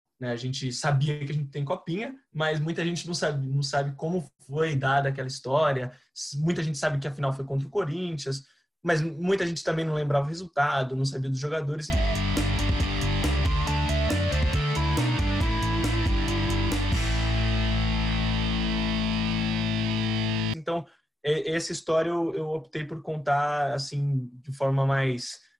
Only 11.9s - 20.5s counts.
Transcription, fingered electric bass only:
X:1
M:4/4
L:1/8
Q:1/4=139
K:Glyd
V:1 name="Fingered electric bass" clef=bass
G,,, G,,, G,,, G,,, G,,, G,,, C,, D,, | D,, D,, F,, D,, D, D,, B,, G,, | A,,, A,,, A,,, G,,, G,,, G,,, G,,, A,,,- | A,,,8- |
A,,,8 |]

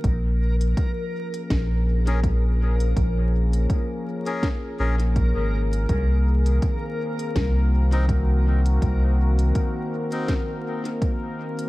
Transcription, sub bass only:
X:1
M:4/4
L:1/16
Q:"Swing 16ths" 1/4=82
K:Bbm
V:1 name="Sub bass" clef=bass
B,,,4 z4 B,,,8 | B,,,4 z6 B,,,3 A,,,3 | C,,4 z4 C,,8 | C,,4 z12 |]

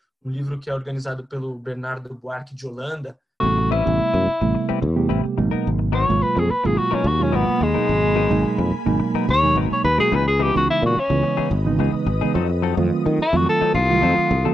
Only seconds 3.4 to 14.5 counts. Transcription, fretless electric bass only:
X:1
M:4/4
L:1/16
Q:"Swing 16ths" 1/4=108
K:G#m
V:1 name="Fretless electric bass" clef=bass
=A,,,3 A,,, z F,, z A,,, z2 E,,2 A,,, z G,,, z | G,,,3 G,,, z ^E,, z G,,, z2 D,,2 G,,, z D,, z | G,,,3 G,,, z ^E,, z G,,, z2 D,,2 G,,, z D,, z | C,,3 C,, z A,, z C,, z2 G,,,2 C,, z G,,, z |
=F,,3 F,, z _E, z F,, z2 =C,,2 F,, z C,, z |]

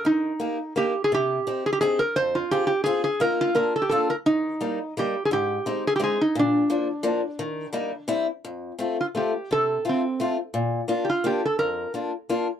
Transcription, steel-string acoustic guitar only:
X:1
M:3/4
L:1/8
Q:"Swing" 1/4=172
K:Eb
V:1 name="Steel-string acoustic guitar"
E,2 [B,EG] z [B,EG] z | C,2 [CEG] z [CEG] z | F,,2 [CFA] z [CFA] z | [B,EF]2 [B,DF] z [B,DF] z |
E,2 [G,B,E] z [G,B,E] z | A,,2 [A,CE] z [A,CE] z | B,,2 [F,B,D] z [F,B,D] z | E,2 [G,B,E] z [G,C=E] z |
[K:F] F,,2 [A,CF] z [A,CF] z | C,2 [A,CF] z [A,CF] z | B,,2 [B,DF] z [B,DF] z | F,,2 [B,DF] z [B,DF] z |]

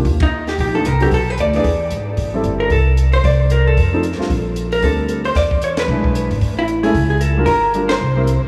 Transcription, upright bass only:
X:1
M:4/4
L:1/8
Q:"Swing" 1/4=226
K:Aphr
V:1 name="Upright bass" clef=bass
_E,,4 B,,,2 C,,2 | =B,,,2 D,,2 E,,2 ^G,,,2 | A,,,2 G,,,2 C,,4 | C,,4 F,,3 z |
B,,,4 D,,4 | E,,4 =B,,,3 ^G,,, | A,,,4 ^C,,4 | G,,,4 C,,3 z |]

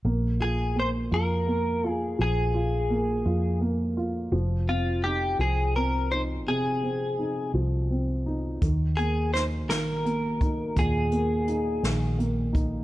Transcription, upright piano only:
X:1
M:6/8
L:1/8
Q:3/8=56
K:Bbdor
V:1 name="Upright piano"
B, F B, F B, F | F, F B, F B, F | F, C E F, C E | C, C E F, C E |
E, B, E E, B, E | B,, B, E E, B, E |]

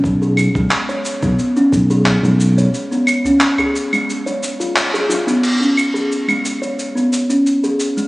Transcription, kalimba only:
X:1
M:4/4
L:1/16
Q:1/4=89
K:Dbmix
V:1 name="Kalimba"
z A2 A,2 d2 C z D2 A2 A,2 d- | d C z D2 A2 A,2 d z F z A F C | z D2 A2 A,2 d2 C z D2 A2 A, |]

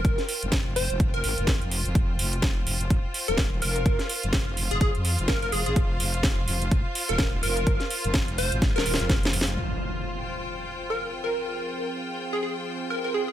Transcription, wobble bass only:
X:1
M:4/4
L:1/16
Q:"Swing 16ths" 1/4=126
K:Fm
V:1 name="Wobble bass" clef=bass
F,,, z2 F,,,4 F,,,3 A,,, F,,,4 F,,, | F,,,4 F,,,2 F,,,3 z2 E,,,3 F,,,2- | F,,, z2 F,,,4 F,,,2 F,,2 F,,,3 F,,, A,,, | F,,,4 F,,,2 F,,,3 z2 E,,,3 F,,,2- |
F,,, z2 F,,,4 A,,,2 E,,,2 F,,, F,,,4 | z16 | z16 |]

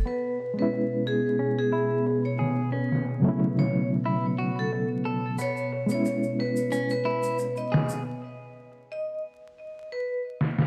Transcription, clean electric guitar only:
X:1
M:4/4
L:1/8
Q:"Swing 16ths" 1/4=90
K:C#m
V:1 name="Clean electric guitar"
B, z3 C E z G | C z3 E F z A | B, z3 C E z G | z8 |]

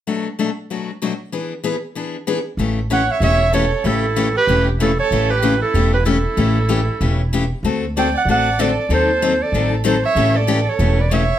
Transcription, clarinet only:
X:1
M:4/4
L:1/8
Q:"Swing" 1/4=190
K:Amix
V:1 name="Clarinet"
z8 | z8 | z2 f e e2 c2 | A3 B2 z A c- |
c B2 A2 B A2- | A6 z2 | z2 g f f2 d2 | ^B3 d2 z B e- |
e d2 c2 d e2 |]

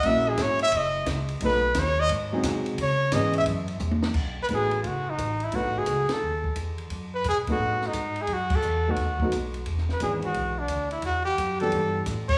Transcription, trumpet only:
X:1
M:4/4
L:1/16
Q:"Swing" 1/4=174
K:Bmix
V:1 name="Trumpet"
e2 G2 c2 e2 d4 z4 | B4 c2 d2 z8 | c4 d2 e2 z8 | z2 B2 G3- G/2 ^E/2 F2 D4 =E2 |
F2 G4 A6 z4 | z2 B2 G2 F4 D4 G2 | F2 A4 F6 z4 | z2 B2 G2 F4 =D4 E2 |
F2 =G4 A6 z2 c2 |]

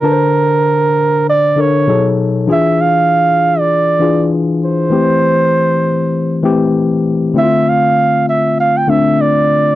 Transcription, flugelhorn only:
X:1
M:4/4
L:1/16
Q:"Swing 16ths" 1/4=98
K:Dm
V:1 name="Flugelhorn"
B8 d2 ^c4 z2 | e2 f4- f d4- d z2 c2- | c8- c2 z6 | e2 f4 e2 f g e2 d4 |]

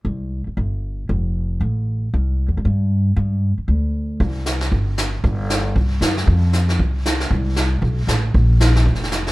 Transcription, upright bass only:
X:1
M:4/4
L:1/8
Q:"Swing" 1/4=232
K:Flyd
V:1 name="Upright bass" clef=bass
C,,3 z G,,,4 | F,,,4 A,,,4 | C,,2- (3C,, E,, G,, G,,4 | G,,3 z D,,4 |
C,,4 G,,,4 | G,,,4 C,,2 ^F,,2 | F,,4 C,,4 | C,,4 B,,,2 A,,,2 |
_B,,,4 F,,,4 |]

